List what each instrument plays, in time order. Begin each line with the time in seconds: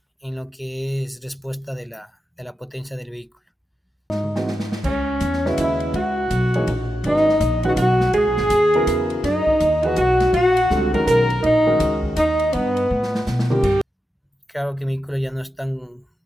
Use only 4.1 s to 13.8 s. Already playing: upright bass G#2, tenor saxophone D#4
4.11 snare
4.24 mid tom
4.35 grand piano E3 G#3 C4 D#4 F#4, snare
4.48 snare
4.60 snare
4.72 snare
4.84 upright bass C#2, alto saxophone C#4, kick, crash
4.88 tenor saxophone C#4
5.20 upright bass E2, hi-hat pedal, ride
5.33 snare
5.46 grand piano C#3 G#3 C#4 F#4 B4, alto saxophone E4, tenor saxophone E4, snare
5.58 upright bass D#2, alto saxophone E4, hi-hat pedal, ride
5.64 tenor saxophone E4
5.80 ride
5.93 upright bass C#2, alto saxophone F#4, ride
5.99 tenor saxophone F#4
6.30 upright bass B1, hi-hat pedal, ride
6.54 grand piano E3 A#3 D#4 G#4 C#5, ride
6.67 upright bass A#1, ride
7.04 upright bass G#1, grand piano D#3 G#3 C#4 F#4 B4, alto saxophone D#4, ride
7.08 tenor saxophone D#4
7.17 snare
7.29 snare
7.40 upright bass A#1, hi-hat pedal, ride
7.63 grand piano D#3 G#3 C#4 F#4 B4, alto saxophone F#4, ride
7.69 tenor saxophone F#4
7.76 upright bass B1, alto saxophone F#4, hi-hat pedal, ride
7.82 tenor saxophone F#4
8.01 snare
8.13 upright bass C#2, alto saxophone G#4, ride
8.18 tenor saxophone G#4
8.26 upright bass B1
8.37 upright bass G#1, snare
8.50 upright bass D#2, hi-hat pedal, ride
8.74 grand piano C#3 F#3 B3 E4 A#4, ride
8.87 upright bass E2, hi-hat pedal, ride
9.10 ride
9.23 upright bass F#2, alto saxophone D#4, tenor saxophone D#4, snare, ride
9.46 muted upright bass stroke, kick
9.60 upright bass D#2, hi-hat pedal, ride
9.83 grand piano E3 A#3 D#4 G#4 B4, alto saxophone F#4, ride
9.88 tenor saxophone F#4
9.96 upright bass B1, alto saxophone F#4, hi-hat pedal, ride
10.01 tenor saxophone F#4
10.20 snare, ride
10.33 upright bass A#1, alto saxophone F#4, tenor saxophone F#4, ride
10.57 ride
10.71 upright bass C#2, grand piano D3 G3 C4 F4 A4, snare, hi-hat pedal
10.94 grand piano D#3 G#3 C#4 F#4 A#4, alto saxophone A#4, tenor saxophone A#4, kick, ride
11.07 upright bass B1, alto saxophone A#4, tenor saxophone A#4, hi-hat pedal, ride
11.30 ride
11.42 upright bass A#1, alto saxophone D#4, ride
11.46 tenor saxophone D#4
11.66 grand piano D#3 G#3 C#4 F#4 A#4
11.80 upright bass C#2, hi-hat pedal, ride
12.03 kick
12.16 upright bass D#2, alto saxophone D#4, tenor saxophone D#4, hi-hat pedal, ride
12.39 ride
12.53 upright bass G2, alto saxophone B3, tenor saxophone B3, ride
12.77 ride
12.90 upright bass A2
13.03 snare
13.15 snare
13.27 upright bass B2, snare, hi-hat pedal
13.39 snare
13.50 grand piano D3 G3 C4 F4 A#4, alto saxophone G4, tenor saxophone G4, mid tom
13.63 upright bass G2, kick, crash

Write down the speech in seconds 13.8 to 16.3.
Claro que mi vehículo ya no es tan,